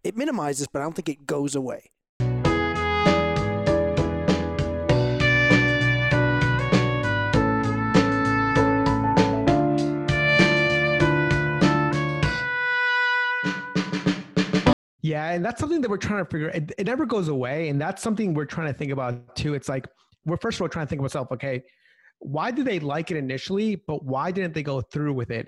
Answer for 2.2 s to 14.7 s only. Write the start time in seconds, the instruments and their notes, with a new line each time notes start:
Already playing: fingered electric bass B1, string section D3 F#3 B3 F#4, upright piano D4 F#4 B4 C#5
2.44 fingered electric bass E2, upright piano E3 E4 G#4 B4, string section E3 G#3 G#4, trumpet G#4, kick, closed hi-hat
2.75 fingered electric bass E2, trumpet G#4, closed hi-hat
3.05 fingered electric bass E2, upright piano E4 G#4 D5, snare, closed hi-hat
3.36 fingered electric bass G#2, kick, closed hi-hat
3.66 fingered electric bass E2, upright piano E4 G#4 D5, kick, closed hi-hat
3.97 fingered electric bass E2, upright piano E4 G#4 B4, kick, closed hi-hat
4.27 fingered electric bass E2, upright piano E4 G#4 B4, snare, closed hi-hat
4.59 fingered electric bass E2, kick, closed hi-hat
4.89 fingered electric bass B1, upright piano B2 D4 F#4 B4, string section D3 F#3 B3 F#4, kick, crash
5.20 fingered electric bass B1, trumpet D5, kick, closed hi-hat
5.49 fingered electric bass B1, upright piano D4 F#4 B4, snare, closed hi-hat
5.68 closed hi-hat
5.80 fingered electric bass B1, closed hi-hat
6.11 fingered electric bass B1, upright piano D4 F#4 D5, trumpet B4, kick, closed hi-hat
6.41 fingered electric bass B1, kick, closed hi-hat
6.59 trumpet C#5, closed hi-hat
6.72 fingered electric bass B1, upright piano D4 F#4 B4, snare, closed hi-hat
7.02 fingered electric bass G#1, trumpet B4, closed hi-hat
7.33 fingered electric bass A1, upright piano A2 C#4 A4 B4, string section C#3 A3, trumpet A4, kick, closed hi-hat
7.63 fingered electric bass A1, trumpet A4, closed hi-hat
7.94 fingered electric bass A1, upright piano C#4 A4 B4, snare, closed hi-hat
8.12 closed hi-hat
8.25 fingered electric bass A1, closed hi-hat
8.55 fingered electric bass A1, upright piano C#4 A4 B4, kick, closed hi-hat
8.86 fingered electric bass A1, upright piano B5, kick, closed hi-hat
9.04 upright piano A5
9.16 fingered electric bass A1, upright piano C#4 A4 B4 F#5, snare, closed hi-hat
9.33 upright piano E5
9.47 fingered electric bass D2, upright piano D3 D4 F4 E5 F5, string section D3 F3, kick, snare, closed hi-hat
9.78 closed hi-hat, tambourine
10.08 fingered electric bass D2, trumpet D5, kick, closed hi-hat, tambourine
10.39 fingered electric bass D2, upright piano D4 E4 F4, snare, closed hi-hat, tambourine
10.57 closed hi-hat
10.70 fingered electric bass D2, closed hi-hat, tambourine
10.87 tambourine
11.00 fingered electric bass D2, upright piano D4 E4 F4, trumpet B4, kick, closed hi-hat, tambourine
11.31 fingered electric bass D2, kick, closed hi-hat, tambourine
11.61 fingered electric bass D2, upright piano D4 E4 F4, trumpet A4, snare, closed hi-hat, tambourine
11.92 fingered electric bass D2, trumpet C#5, snare, closed hi-hat, tambourine
12.09 tambourine
12.23 trumpet B4, kick, crash
13.45 snare
13.75 snare
13.92 snare
14.06 snare
14.37 snare
14.53 snare
14.66 fingered electric bass B1, upright piano B2 D4 F#4 B4, clean electric guitar B2 F#3 B3 D4 F#4, string section B4 D5 F#5 D6, kick, crash, tambourine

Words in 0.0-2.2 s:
It minimizes, but I don't think it goes away.